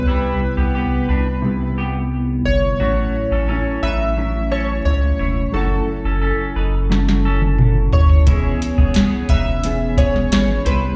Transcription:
Already playing: clean electric guitar C3 G3 B3 E4, synth keys B4
0.06 analog synth bass C2, clean electric guitar G3 E4
0.57 analog synth bass C2, clean electric guitar B3 G4
0.75 clean electric guitar B3 G4
1.09 analog synth bass C2, clean electric guitar D4 B4
1.42 clean electric guitar C3 G3 B3
1.47 clean electric guitar E4
1.78 clean electric guitar B3 G4
2.45 analog synth bass G1, synth keys C#5
2.80 analog synth bass A1, clean electric guitar A2 F#3 A3 C#4 E4 F#4
3.31 analog synth bass A1, clean electric guitar C#4 A4
3.48 clean electric guitar A2 F#3 C#4 E4 A4
3.82 analog synth bass A1, clean electric guitar D#4 B4, synth keys E5
4.17 clean electric guitar A2 F#3 C#4 E4
4.52 clean electric guitar C#4 A4, synth keys C#5
4.85 analog synth bass C#2, clean electric guitar A2 F#3 C#4 E4, synth keys C#5
5.19 analog synth bass E1, clean electric guitar E4 C#5
5.52 analog synth bass F#1, clean electric guitar F#3 A3 C#4 E4 F#4, synth keys A4
5.56 clean electric guitar A4
6.05 analog synth bass F#1, clean electric guitar C#4 A4
6.22 clean electric guitar C#4 A4
6.56 analog synth bass F#1, clean electric guitar D#4 B4
6.90 clean electric guitar F#3 C#4 E4 A4, snare
7.09 snare
7.25 clean electric guitar C#4 A4
7.42 high tom
7.59 clean electric guitar F#3 C#4 E4 A4, mid tom
7.93 analog synth bass F#1, synth keys C#5, floor tom
8.10 floor tom
8.26 analog synth bass E1, clean electric guitar E3 G#3 B3 C#4 E4, kick, closed hi-hat
8.31 clean electric guitar G#4
8.62 closed hi-hat
8.78 analog synth bass E1, clean electric guitar B3 G#4, kick
8.94 clean electric guitar B3 G#4, snare, closed hi-hat
9.29 analog synth bass E1, clean electric guitar D#4 B4, synth keys E5, kick, closed hi-hat
9.64 clean electric guitar E3 B3 C#4 G#4, closed hi-hat
9.97 clean electric guitar B3 G#4, synth keys C#5, kick, closed hi-hat
10.16 snare
10.31 analog synth bass G#1, clean electric guitar E3 B3 C#4 G#4, synth keys C#5, snare, closed hi-hat
10.65 analog synth bass C2, clean electric guitar G3 B3 E4 C5, synth keys B4, closed hi-hat
10.70 clean electric guitar C3

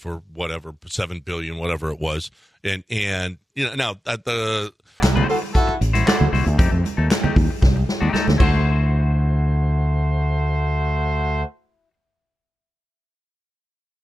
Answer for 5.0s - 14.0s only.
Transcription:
5.02 fretless electric bass C2, muted clean electric guitar stroke, snare, clap, closed hi-hat
5.16 clean electric guitar E4 F#4 C5, high conga, low conga
5.28 horn section F#4 A4 C5, muted clean electric guitar stroke, open hi-hat
5.42 muted clean electric guitar stroke
5.54 horn section E4 F#4 A4, muted clean electric guitar stroke, kick, closed hi-hat
5.67 muted clean electric guitar stroke, muted fretless electric bass stroke, muted conga
5.81 fretless electric bass A1, closed hi-hat
5.93 clean electric guitar E4 F#4 C5, closed hi-hat, high conga
6.06 clean electric guitar E4 F#4 D5, horn section F#4 A4 C5, snare, clap, closed hi-hat, high conga
6.20 fretless electric bass D2, muted clean electric guitar stroke, muted conga, low conga
6.32 fretless electric bass C2, clean electric guitar E4 F#4 C5, open hi-hat, low conga
6.46 fretless electric bass D2, muted clean electric guitar stroke, closed hi-hat
6.58 fretless electric bass F2, clean electric guitar A3 D#4 G4, kick, closed hi-hat
6.72 fretless electric bass F2, muted clean electric guitar stroke
6.84 muted clean electric guitar stroke, closed hi-hat, high conga
6.97 fretless electric bass D#2, clean electric guitar A3 D#4 A4
7.10 muted clean electric guitar stroke, snare, clap, closed hi-hat
7.23 clean electric guitar A3 D#4 G4, muted fretless electric bass stroke, high conga, low conga
7.36 fretless electric bass D#2, muted clean electric guitar stroke, kick, open hi-hat
7.50 muted clean electric guitar stroke
7.62 fretless electric bass C2, muted clean electric guitar stroke, kick, snare
7.76 muted clean electric guitar stroke, muted conga
7.89 snare
8.01 fretless electric bass D#2, clean electric guitar A3 D#4 G4, high conga
8.13 clean electric guitar A3 D#4 A4, muted fretless electric bass stroke, snare, muted conga, high conga
8.28 fretless electric bass D2, muted clean electric guitar stroke, snare, low conga
8.38 fretless electric bass D2, horn section A3 F#4 C5, clean electric guitar E4 F#4, kick, crash, high conga
8.43 clean electric guitar C5

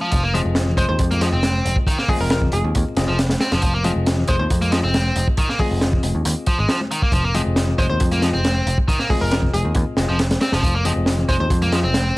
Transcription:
0.01 overdriven electric guitar F3
0.12 picked electric bass F1, overdriven electric guitar F3, kick, closed hi-hat
0.23 overdriven electric guitar A#3
0.34 overdriven electric guitar F3, tine electric piano C4 F4 G#4 D#5, closed hi-hat, high conga, low conga
0.45 picked electric bass F1
0.55 snare, closed hi-hat
0.68 low conga
0.77 picked electric bass F1, overdriven electric guitar G#3, synth pluck C5, kick, closed hi-hat, high conga
0.89 picked electric bass D#2, synth pluck C5
0.99 picked electric bass F2, kick, closed hi-hat
1.11 overdriven electric guitar A#3, closed hi-hat, high conga
1.21 overdriven electric guitar F3, tine electric piano C4 F4 G#4 D#5, snare, closed hi-hat
1.33 picked electric bass F1, overdriven electric guitar C4
1.43 snare, closed hi-hat, high conga
1.65 picked electric bass F1, closed hi-hat
1.76 kick
1.87 overdriven electric guitar D#3, kick, closed hi-hat
1.98 overdriven electric guitar A#3, snare
2.08 tine electric piano C4 F4 G#4 D#5, synth pluck G#4, kick, open hi-hat, high conga, low conga
2.21 picked electric bass F1, synth pluck A#4
2.30 synth pluck A#4, snare, closed hi-hat
2.42 kick, low conga
2.52 picked electric bass F1, synth pluck G#4, closed hi-hat, high conga
2.64 picked electric bass D#2
2.75 picked electric bass D#2, kick, closed hi-hat
2.97 picked electric bass F1, tine electric piano C4 F4 G#4 D#5, snare, closed hi-hat
3.08 picked electric bass F1, overdriven electric guitar F3
3.19 snare, closed hi-hat
3.29 snare, closed hi-hat, high conga
3.40 overdriven electric guitar C4, snare, closed hi-hat
3.52 picked electric bass F1, overdriven electric guitar F3, snare, closed hi-hat
3.62 picked electric bass F1, overdriven electric guitar F3, kick, closed hi-hat
3.74 overdriven electric guitar A#3
3.84 overdriven electric guitar F3, tine electric piano C4 F4 G#4 D#5, closed hi-hat, high conga, low conga
3.96 picked electric bass F1
4.07 snare, closed hi-hat
4.18 low conga
4.28 picked electric bass F1, overdriven electric guitar G#3, synth pluck C5, kick, closed hi-hat, high conga
4.39 picked electric bass D#2, synth pluck C5
4.50 picked electric bass F2, kick, closed hi-hat
4.61 overdriven electric guitar A#3, closed hi-hat, high conga
4.72 overdriven electric guitar F3, tine electric piano C4 F4 G#4 D#5, snare, closed hi-hat
4.84 picked electric bass F1, overdriven electric guitar C4
4.94 snare, closed hi-hat, high conga
5.16 picked electric bass F1, closed hi-hat
5.28 kick
5.37 overdriven electric guitar D#3, kick, closed hi-hat
5.49 overdriven electric guitar A#3, snare
5.59 tine electric piano C4 F4 G#4 D#5, synth pluck G#4, kick, open hi-hat, high conga, low conga
5.71 picked electric bass F1
5.81 snare, closed hi-hat
5.92 kick, low conga
6.03 picked electric bass F1, closed hi-hat, high conga
6.15 picked electric bass D#2
6.25 picked electric bass D#2, closed hi-hat
6.46 overdriven electric guitar F3, kick, closed hi-hat
6.59 picked electric bass G#1, overdriven electric guitar G#3
6.69 overdriven electric guitar F3, snare, closed hi-hat
6.81 high conga
6.91 overdriven electric guitar D#3, closed hi-hat
7.02 overdriven electric guitar A#3, kick
7.12 picked electric bass F1, overdriven electric guitar F3, kick, closed hi-hat
7.24 overdriven electric guitar A#3
7.34 overdriven electric guitar F3, tine electric piano C4 F4 G#4 D#5, closed hi-hat, high conga, low conga
7.46 picked electric bass F1
7.56 snare, closed hi-hat
7.68 low conga
7.78 picked electric bass F1, overdriven electric guitar G#3, synth pluck C5, kick, closed hi-hat, high conga
7.90 picked electric bass D#2, synth pluck C5
8.00 picked electric bass F2, kick, closed hi-hat
8.11 overdriven electric guitar A#3, closed hi-hat, high conga
8.22 overdriven electric guitar F3, tine electric piano C4 F4 G#4 D#5, snare, closed hi-hat
8.34 picked electric bass F1, overdriven electric guitar C4
8.44 snare, closed hi-hat, high conga
8.66 picked electric bass F1, closed hi-hat
8.78 kick
8.88 overdriven electric guitar D#3, kick, closed hi-hat
8.99 overdriven electric guitar A#3, snare
9.09 tine electric piano C4 F4 G#4 D#5, synth pluck G#4, kick, open hi-hat, high conga, low conga
9.21 picked electric bass F1, synth pluck A#4
9.31 synth pluck A#4, snare, closed hi-hat
9.43 kick, low conga
9.53 picked electric bass F1, synth pluck G#4, closed hi-hat, high conga
9.65 picked electric bass D#2
9.75 picked electric bass D#2, kick, closed hi-hat
9.97 picked electric bass F1, tine electric piano C4 F4 G#4 D#5, snare, closed hi-hat
10.09 picked electric bass F1, overdriven electric guitar F3
10.19 snare, closed hi-hat
10.30 snare, closed hi-hat, high conga
10.41 overdriven electric guitar C4, snare, closed hi-hat
10.52 picked electric bass F1, overdriven electric guitar F3, snare, closed hi-hat
10.63 picked electric bass F1, overdriven electric guitar F3, kick, closed hi-hat
10.75 overdriven electric guitar A#3
10.85 overdriven electric guitar F3, tine electric piano C4 F4 G#4 D#5, closed hi-hat, high conga, low conga
10.96 picked electric bass F1
11.06 snare, closed hi-hat
11.18 low conga
11.29 picked electric bass F1, overdriven electric guitar G#3, synth pluck C5, kick, closed hi-hat, high conga
11.40 picked electric bass D#2, synth pluck C5
11.50 picked electric bass F2, kick, closed hi-hat
11.62 overdriven electric guitar A#3, closed hi-hat, high conga
11.72 overdriven electric guitar F3, tine electric piano C4 F4 G#4 D#5, snare, closed hi-hat
11.84 picked electric bass F1, overdriven electric guitar C4
11.94 snare, closed hi-hat, high conga

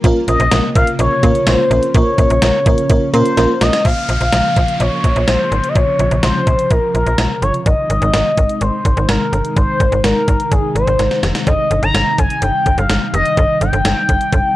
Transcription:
Already playing: string machine A#3 F4
0.04 fm bass A#1, string machine C3 C#3, fm electric piano A#3 C#4 F4 A#4, kick, closed hi-hat
0.28 fm bass A#1, fm electric piano A#3 C#4 F4 A#4, analog synth lead D#5, closed hi-hat
0.40 fm bass A#1, closed hi-hat
0.52 fm bass A#1, fm electric piano A#3 C#4 F4 A#4, snare, closed hi-hat
0.75 fm bass A#1, fm electric piano A#3 C#4 F4 A#4, analog synth lead F5, kick, closed hi-hat
0.87 closed hi-hat
0.99 fm bass A#1, fm electric piano A#3 C#4 F4 A#4, analog synth lead C#5, closed hi-hat
1.23 fm bass A#2, fm electric piano A#3 C#4 F4 A#4, kick, closed hi-hat
1.35 closed hi-hat
1.47 fm bass A#1, fm electric piano A#3 C#4 F4 C#5, analog synth lead C5, snare, closed hi-hat
1.71 fm bass A#1, fm electric piano A#3 C#4 F4 A#4, closed hi-hat
1.83 closed hi-hat
1.94 fm bass A#1, fm electric piano A#3 C#4 F4 A#4, string machine C#4, analog synth lead C#5, kick, closed hi-hat
2.18 fm bass A#1, fm electric piano A#3 C#4 F4 A#4, kick, closed hi-hat
2.30 fm bass A#1, closed hi-hat
2.42 fm bass A#1, fm electric piano A#3 C#4 F4 A#4, snare, closed hi-hat
2.66 fm bass A#1, fm electric piano A#3 C#4 F4 A#4, kick, closed hi-hat
2.78 closed hi-hat
2.90 fm bass A#1, fm electric piano A#3 C#4 F4 A#4, kick, closed hi-hat
3.13 fm bass A#2, fm electric piano A#3 C#4 F4 A#4, analog synth lead C5, closed hi-hat
3.26 closed hi-hat
3.37 fm bass A#1, fm electric piano A#3 C#4 F4 A#4, snare, closed hi-hat
3.61 fm bass A#1, fm electric piano A#3 C#4 F4 A#4, analog synth lead D#5, snare, closed hi-hat
3.73 snare, closed hi-hat
3.85 fm bass A#1, string machine C#3 F3 A#3 F4, analog synth lead F5, kick, closed hi-hat, downlifter
4.09 fm bass A#1, closed hi-hat
4.21 fm bass A#1, closed hi-hat
4.33 fm bass A#1, snare, closed hi-hat
4.56 fm bass A#1, kick, closed hi-hat
4.68 closed hi-hat
4.80 fm bass A#1, analog synth lead C#5, closed hi-hat
5.04 fm bass A#1, kick, closed hi-hat
5.16 fm bass A#1, closed hi-hat
5.28 fm bass A#1, analog synth lead C5, snare, closed hi-hat
5.52 fm bass G#1, closed hi-hat
5.64 closed hi-hat
5.69 analog synth lead D#5
5.75 fm bass A#1, string machine C3, analog synth lead C#5, kick, closed hi-hat
5.99 fm bass A#1, closed hi-hat
6.11 fm bass A#1, closed hi-hat
6.23 fm bass A#1, analog synth lead C5, snare, closed hi-hat
6.47 fm bass A#1, kick, closed hi-hat
6.59 closed hi-hat
6.71 fm bass A#1, analog synth lead A#4, kick, closed hi-hat
6.95 fm bass A#1, analog synth lead A#4, closed hi-hat
7.06 fm bass A#1, closed hi-hat
7.18 fm bass A#1, snare, closed hi-hat
7.42 fm bass G1, analog synth lead C#5, closed hi-hat
7.54 closed hi-hat
7.66 fm bass G#1, string machine C3 D#3 G#3 D#4, analog synth lead D#5, kick, closed hi-hat
7.90 fm bass G#1, closed hi-hat
8.02 fm bass G#1, closed hi-hat
8.14 fm bass G#1, snare, closed hi-hat
8.37 fm bass G#1, kick, closed hi-hat
8.49 closed hi-hat
8.61 fm bass G#1, analog synth lead C5, closed hi-hat
8.85 fm bass G#1, kick, closed hi-hat
8.97 fm bass G#1, closed hi-hat
9.09 fm bass G#1, analog synth lead A#4, snare, closed hi-hat
9.33 fm bass G1, closed hi-hat
9.45 closed hi-hat
9.56 fm bass G#1, analog synth lead C5, kick, closed hi-hat
9.80 fm bass G#1, kick, closed hi-hat
9.92 fm bass G#1, closed hi-hat
10.04 fm bass G#1, analog synth lead A#4, snare, closed hi-hat
10.28 fm bass G#1, kick, closed hi-hat
10.40 closed hi-hat
10.52 fm bass G#1, analog synth lead G#4, kick, closed hi-hat
10.75 fm bass G#1, analog synth lead C5, closed hi-hat
10.87 fm bass G#1, closed hi-hat
10.99 fm bass G#1, snare, closed hi-hat
11.11 snare
11.23 fm bass F1, snare, closed hi-hat
11.35 snare, closed hi-hat
11.47 fm bass G1, string machine G3, analog synth lead D#5, kick, closed hi-hat
11.71 fm bass G1, closed hi-hat
11.83 fm bass G1, analog synth lead A#5, closed hi-hat
11.94 fm bass G1, snare, closed hi-hat
12.18 fm bass G1, analog synth lead G#5, kick, closed hi-hat
12.30 closed hi-hat
12.42 fm bass G1, analog synth lead G5, closed hi-hat
12.66 fm bass G1, kick, closed hi-hat
12.78 fm bass G1, analog synth lead F5, closed hi-hat
12.90 fm bass G1, snare, closed hi-hat
13.13 fm bass F1, analog synth lead D#5, closed hi-hat
13.25 closed hi-hat
13.37 fm bass G1, kick, closed hi-hat
13.61 fm bass G1, analog synth lead G5, closed hi-hat
13.73 fm bass G1, closed hi-hat
13.85 fm bass G1, snare, closed hi-hat
14.09 fm bass G1, kick, closed hi-hat
14.21 closed hi-hat
14.32 fm bass G1, kick, closed hi-hat

